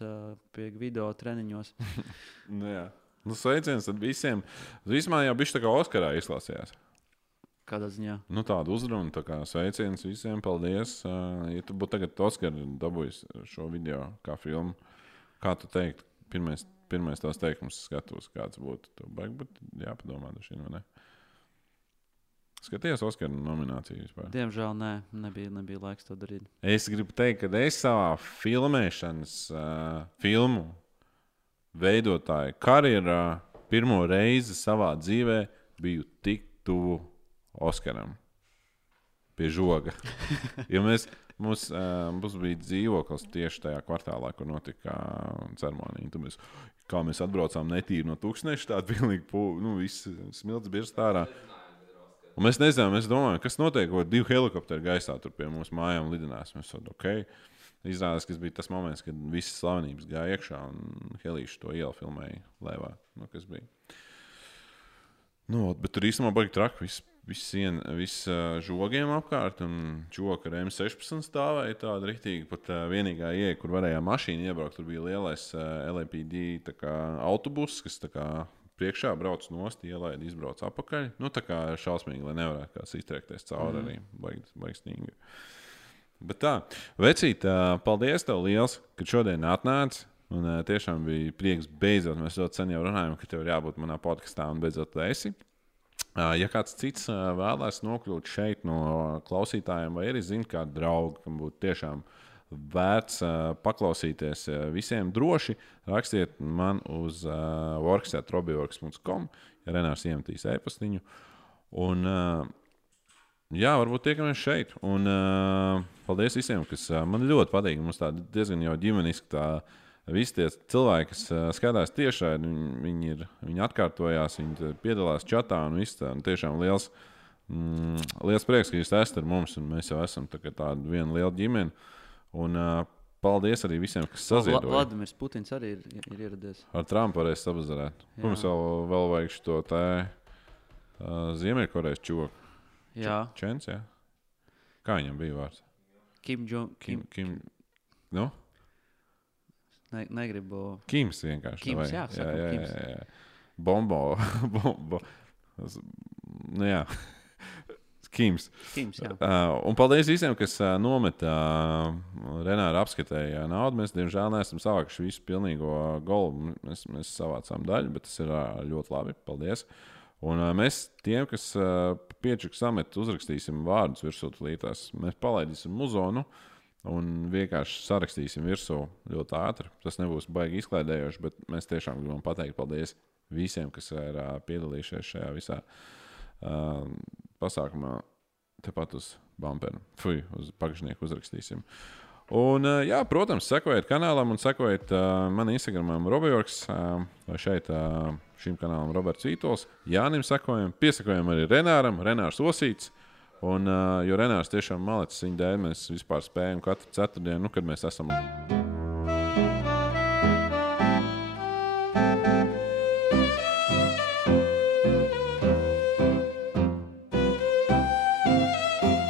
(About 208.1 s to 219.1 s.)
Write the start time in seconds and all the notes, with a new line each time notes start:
208.21 D2
208.49 E2 B2 E3 G#3 B3 E4
209.07 E4 E5
209.35 B1 B2 E3 G#3 B3 E4
209.64 D4 D5
209.93 E4 E5
210.21 E2 B2 E3 G#3 B3 E4
210.51 D4 D5
210.79 A1 G3 A3 C4 E4 E5 G5 A5
211.39 G4
211.94 A1 G3 A3 C4 A4 E5 G5 A5
212.24 A1 G3 A3 C4 E5 G5 A5
212.54 C5
213.11 C2 C3 E3 G3 C4 E4 D5
213.40 E5
213.69 G1 C3 E3 G3 C4 E4
213.98 D5
214.26 F2 C3 F3 A3 C4 F4 C5
214.84 C2 C3 F3 A3 C4 F4
215.12 D2 B4
215.41 E2 C3 E3 G3 C4 E4 C5
215.98 E2 C3 E3 G3 C4 E4
216.55 F2 F3 G3 C4 F4
217.12 C2 F3 G3 C4 F4 B4
217.41 C5
217.69 C2 C3 E3 A#3 C4 E4 G5
218.25 G1 C3 E3 A#3 C4 E4 F5
218.54 E5
218.82 F2 F3 G3 C4 G4 F5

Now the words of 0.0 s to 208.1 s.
uh, pie video treniņos. Nu, jā. nu, sveiciens visiem. Vismaz jau bija tā kā Oskarā izklausījās. Kādā ziņā? Nu, tāda uzruna, tā kā sveiciens visiem. Paldies. Uh, Ja tu būtu tagad Oskara dabūjis šo video kā filmu, kā tu teiktu, pirmais, pirmais tās teikums skatos, kāds būtu. Tev baigi būtu jāpadomā, vien, vai ne? Skaties, Oskara nomināciju vispār. Diemžēl nē, nebija, nebija laiks to darīt. Es gribu teikt, ka es savā filmēšanas, uh, filmu veidotāju karjerā pirmo reizi savā dzīvē biju tik tuvu Oskaram pie žoga. Jo mēs, mums, mums bija dzīvoklis tieši tajā kvartālā, kur notika ceremonija. Tad Mēs, kā mēs atbraucām netīri no tūkstoša, tāda pilnīgi nu, smilts bija stārā. Un mēs nezinām, mēs domājam, kas notiek, ko divi helikopteri gaisā tur pie mums mājām lidinās. Mēs saprotam, ok. Izrādās, ka tas bija tas moments, kad visas slavenības gāja iekšā un Helīša to ielu filmēja Lēvā. Nu, kas bija? Nu, bet tur īstenībā bija traki. Viss vis sien, viss uh, žogiem apkārt, un čoka ar M16 stāvēja tāda rītīga. Pat vienīgā ieeja, kur varēja mašīnu iebraukt, tur bija lielais kā autobuss, kas priekšā brauc nost, ielaid, izbrauc apakaļ. Nu, tā kā šausmīgi, lai nevarētu kāds iztriekties cauri arī. Baigi, baigi stingri. Bet tā, vecīt, paldies tev liels, ka šodien atnāci. Un tiešām bija prieks beidzot. Mēs ļoti sen jau runājām, ka tev ir jābūt manā podkāstā, un beidzot esi. Ja kāds cits vēlēs nokļūt šeit no klausītājiem, vai arī zina kādu draugu, kam būtu tiešām vērts paklausīties visiem droši, rakstiet man uz works.robiworks.com, ja Renārs iemetīs e-pastiņu. Un, jā, varbūt tiekamies šeit. Un paldies visiem, kas man ļoti patīk. Mums tāda diezgan jau ģimeniski tā. Visi tie cilvēki, kas skatās tiešā, viņi, viņi, ir, viņi atkārtojās, viņi te piedalās čatā un viss tā. Un tiešām liels, mm, liels prieks, ka jūs esat ar mums. un Mēs jau esam tā tāda viena liela ģimene. Un uh, paldies arī visiem, kas saziedoja. Vladimirs Putins arī ir, ir ieradies. Ar Trumpu varēs sabazarēt. Mums vēl, vēl vajag šo tā uh, Ziemeļkorejas čoku. Jā, Čens, jā. Kā viņam bija vārds? Kim Jong Kim, Kim. Kim, nu? Ne, negribu. Kims vienkārši. Kims, jā, jā, sakam, jā, Kims. jā, jā. Bombo. Bombo. Nu, jā. Kims. Kims, jā. Uh, un paldies visiem, kas uh, nometa uh, Renāra apskatēja naudu. Mēs, diemžēl, neesam savākuši visu pilnīgo golu. Mēs, mēs savācām daļu, bet tas ir uh, ļoti labi. Paldies! Un uh, mēs tiem, kas uh, piečuks samet, uzrakstīsim vārdus virsū lītās. Mēs palaidīsim muzonu. Un vienkārši sarakstīsim virsū ļoti ātri. Tas nebūs baigi izklaidējoši, bet mēs tiešām gribam pateikt paldies visiem, kas ir piedalījušies šajā visā uh, pasākumā. Tepat uz bumpera, fui, uz pagājušnieku uzrakstīsim. Un, uh, jā, protams, sekojiet kanālam un sekojiet uh, manam Instagramam, Roberts, uh, vai šeit šim kanālam Roberts Vītols. Jānim sekojam, piesakojam arī Renāram, Renārs Osīts. Un, uh, jo Renārs tiešām malicis viņa dēļ, mēs vispār spējam katru ceturtdienu, nu, kad mēs esam